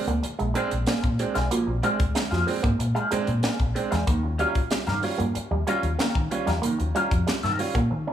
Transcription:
0.07 D2 A#3, muted clean electric guitar stroke, closed hi-hat
0.23 muted clean electric guitar stroke, muted fingered electric bass stroke, closed hi-hat
0.39 A#1 G#3, closed hi-hat
0.54 G#3 C4 D4 G#4 C5 F5, closed hi-hat
0.71 A#1, muted clean electric guitar stroke, closed hi-hat
0.86 A#3 D4 G#4 C5 F5, snare, closed hi-hat
1.03 A#2, muted clean electric guitar stroke, kick, closed hi-hat
1.19 G#3 C4 D4, muted clean electric guitar stroke, closed hi-hat
1.35 B1 G#3 D4 G#4 C5 F5, snare, closed hi-hat
1.51 A#2 F3 A#3, closed hi-hat
1.67 A#1 C4 D4, muted clean electric guitar stroke
1.83 G#3 C4 D4 G#4 C5 F5, closed hi-hat
2.00 D2, kick, closed hi-hat
2.15 G#3 C4 D4, muted clean electric guitar stroke, snare, closed hi-hat
2.31 F2 A#2 F3 D4 G#4 C5 F5, snare, closed hi-hat
2.47 G#3 C4 D4, muted clean electric guitar stroke, open hi-hat
2.63 G#2 A#3, muted clean electric guitar stroke, kick, closed hi-hat
2.79 A#2, muted clean electric guitar stroke, closed hi-hat
2.95 G#3 D4 G#4 C5 F5, closed hi-hat
3.11 G#3 C4 D4, muted clean electric guitar stroke, muted fingered electric bass stroke, closed hi-hat
3.27 A#2, muted clean electric guitar stroke, closed hi-hat
3.43 A#3 D4 G#4 C5 F5, muted fingered electric bass stroke, snare, closed hi-hat
3.59 A#1, muted clean electric guitar stroke, kick, closed hi-hat
3.74 G#3 C4 D4, muted clean electric guitar stroke, closed hi-hat
3.91 E2 G#3 D4 G#4 C5 F5, snare, closed hi-hat
4.07 D#2 D#3 A#3, kick, closed hi-hat
4.23 C#4 F4, muted clean electric guitar stroke
4.38 G3 C#4 F4 G4 A#4 F5, closed hi-hat
4.55 kick, closed hi-hat
4.71 G3 C#4 F4, muted clean electric guitar stroke, snare, closed hi-hat
4.87 G2 D#3 C#4 G4 A#4 F5, snare, closed hi-hat
5.03 G3 C#4 F4, muted clean electric guitar stroke, open hi-hat
5.18 G2 A#3, muted clean electric guitar stroke, closed hi-hat
5.35 muted fingered electric bass stroke, muted clean electric guitar stroke, closed hi-hat
5.51 D#2 G3
5.67 G3 C#4 F4 G4 A#4 F5, closed hi-hat
5.83 D#2, muted clean electric guitar stroke, closed hi-hat
5.99 A#3 C#4 G4 A#4 F5, snare, closed hi-hat
6.15 D#3, muted clean electric guitar stroke, kick
6.30 G3 C#4 F4, muted clean electric guitar stroke, closed hi-hat
6.46 E2 G3 C#4 G4 A#4 F5, snare, closed hi-hat
6.62 D#3 A#3, closed hi-hat
6.79 D#2 C#4 F4, muted clean electric guitar stroke, closed hi-hat
6.95 G3 C#4 F4 G4 A#4 F5, closed hi-hat
7.11 F2, kick, closed hi-hat
7.27 G3 C#4 F4, muted clean electric guitar stroke, snare, closed hi-hat
7.43 G2 D#3 C#4 G4 A#4 F5, snare, closed hi-hat
7.59 G3 C#4 F4, muted clean electric guitar stroke, open hi-hat
7.75 A#2 A#3, muted clean electric guitar stroke, kick, closed hi-hat
7.90 D#3, muted clean electric guitar stroke
8.07 C#3 C#4

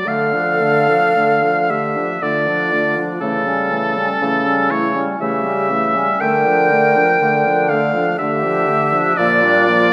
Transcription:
0.05 D3 A3 A4 F5
0.33 F3 D4
0.60 D3 A3
0.88 F3 D4
1.15 D3 A3
1.42 F3 D4
1.70 D3 A3 G4 E5
1.96 F3 D4
2.22 D3 A3 F4 D5
2.47 F3 D4
2.72 D3 A3
2.96 F3 D4
3.21 C#3 E3 A3 C#4 A4
3.46 G3 C#4
3.71 E3 A3
3.96 G3 C#4
4.21 C#3 E3 A3
4.46 G3 C#4
4.70 E3 A3 E4 C#5
4.95 G3 C#4
5.19 C#3 E3 A3 G4 E5
5.44 G3 C#4
5.70 E3 A3
5.95 G3 C#4
6.19 D3 A3 A#4 G5
6.46 F3 D4
6.70 D3 A3
6.95 F3 D4
7.21 D3 A3
7.45 F3 D4
7.69 D3 A3 A4 F5
7.95 F3 D4
8.19 D3 A3 G4 E5
8.43 F3 D4
8.67 D3 A3
8.93 F3 D4
9.17 A#2 F3 A#3 F4 D5
9.43 G3 D4
9.67 F3 A#3

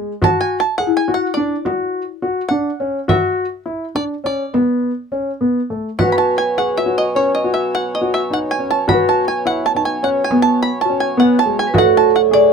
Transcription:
Already playing: G#3
0.22 F#4 A5, frame drum
0.41 G#5
0.60 A5
0.78 G#4 F#5, frame drum
0.87 E4
0.97 G#5
1.08 F#4, frame drum
1.14 F#5
1.34 D4 D5
1.65 F#4, frame drum
2.22 F#4
2.49 D4 F#5
2.80 C#4
3.08 F#4 E5, frame drum
3.66 E4
3.95 D4 D5, frame drum
4.24 C#4 D5, frame drum
4.54 B3, frame drum
4.83 frame drum
5.12 C#4, frame drum
5.41 B3, frame drum
5.70 A3, frame drum
5.99 B2 F#3 C#4 F#4 B4 F#5, frame drum
6.12 B5
6.18 A5
6.38 G#5
6.57 G#4 F#5, frame drum
6.77 F#4 E5
6.86 F#4, frame drum
6.98 D#5
7.15 C#4 C#5
7.35 D#5
7.44 F#4
7.54 E5
7.75 F#5
7.95 D#5
8.01 F#4
8.14 E5
8.30 D#4 F#5
8.51 G#5
8.59 C#4
8.71 A5
8.88 F#4 B5, frame drum
8.93 B4
9.09 A5
9.28 G#5
9.45 E4 F#5, frame drum
9.66 A5
9.75 D#4 A5, frame drum
9.85 G#5
10.03 C#4 F#5
10.24 G#5
10.31 B3, frame drum
10.42 A5
10.62 B5
10.81 A5
10.85 C#4 F#4
11.00 G#5
11.17 B3 F#5
11.39 A5
11.46 G#3
11.59 G#5
11.67 B4
11.73 D2 A2 F#4 A4, frame drum
11.78 F#5
11.97 A5
12.16 F#5
12.31 G#4 D5, frame drum

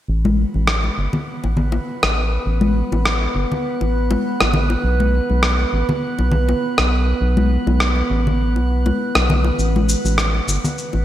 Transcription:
0.08 A1 B3 B4
0.25 high conga
0.54 A1, high conga
0.67 cross-stick
0.84 high conga
0.98 G1
1.13 low conga
1.44 A1, high bongo
1.57 low conga
1.72 high bongo
2.03 A1, cross-stick
2.46 A1
2.61 high conga
2.92 A1, high bongo, high conga
3.05 cross-stick
3.35 G1
3.52 low conga
3.81 A1, high bongo
4.11 high bongo, high conga
4.41 A1, cross-stick, high bongo
4.54 low conga
4.70 high bongo
4.84 B1
5.00 high conga
5.30 B1, high conga
5.43 cross-stick
5.59 high conga
5.73 A1
5.89 low conga
6.19 B1, high bongo
6.32 low conga
6.49 high bongo
6.78 B1, cross-stick
7.21 B1
7.37 high conga
7.67 B1, high bongo, high conga
7.80 cross-stick
7.96 high conga
8.10 A1
8.27 low conga
8.56 B1, high bongo
8.86 high bongo, high conga
9.15 B1, cross-stick, high bongo
9.30 low conga
9.45 high bongo
9.58 A1, shaker
9.76 high conga
9.89 shaker
10.05 A1, high conga, shaker
10.18 cross-stick, shaker
10.34 high conga
10.48 G1, shaker
10.64 low conga, shaker
10.78 shaker
10.93 A1, high bongo

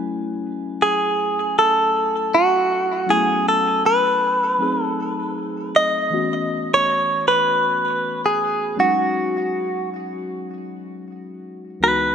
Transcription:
Already playing: F#3 A3 C#4 E4 G#5
0.82 G#4
1.59 A4
2.35 F#4
3.06 F#3 A3 B3 C#4 E4
3.10 G#4
3.49 A4
3.86 B4
4.58 F#3 A3 C4 D#4 G#4
4.84 A4
5.76 D#5
6.10 E3 A3 B3 C#4 F#4
6.74 C#5
7.28 B4
8.26 G#4
8.76 F#3 G#3 C#4 D#4 F#4
11.80 C#2 E3 G#3 B3 D#4 F#4 B4

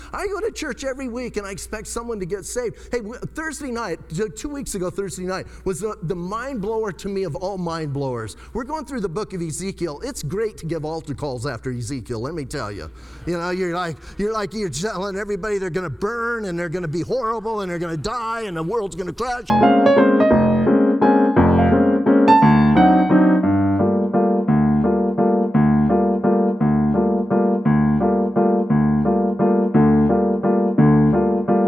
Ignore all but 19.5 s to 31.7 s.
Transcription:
19.50 G#5
19.61 G#3 A#3 C4 C#4 F5
19.86 C#5
19.96 G#3 A#3 C4 C#4 C5
20.20 D#5
20.31 F1
20.66 G#3 A#3 C4 C#4
21.01 G#3 A#3 C4 C#4 G#5
21.36 F1 F2
21.59 F5
21.71 G#3 A#3 C4 C#4
22.06 G#3 A#3 C4 C#4
22.28 A5
22.42 D2
22.75 F#3 C4 D4 D#4 F#5
23.09 F#3 C4 D4 D#4
23.43 G2
23.79 G3 A3 A#3 F4
24.14 G3 A3 A#3 F4
24.48 D2
24.84 G3 A3 A#3 F4
25.18 G3 A3 A#3 F4
25.54 D2
25.90 G3 A3 A#3 F4
26.24 G3 A3 A#3 F4
26.60 D2
26.94 G3 A3 A#3 F4
27.30 G3 A3 A#3 F4
27.65 D2
28.01 G3 A3 A#3 F4
28.36 G3 A3 A#3 F4
28.70 D2
29.05 G3 A3 A#3 F4
29.39 G3 A3 A#3 F4
29.74 D2 D3
30.09 G3 A3 A#3 F4
30.43 G3 A3 A#3 F4
30.78 D2 D3
31.13 G3 A3 A#3 F4
31.48 G3 A3 A#3 F4

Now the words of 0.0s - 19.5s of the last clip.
I go to church every week and I expect someone to get saved. Hey, Thursday night, two weeks ago, Thursday night, was the, the mind blower to me of all mind blowers. We're going through the book of Ezekiel. It's great to give altar calls after Ezekiel, let me tell you. You know, you're like, you're like, you're telling everybody they're going to burn and they're going to be horrible and they're going to die and the world's going to crash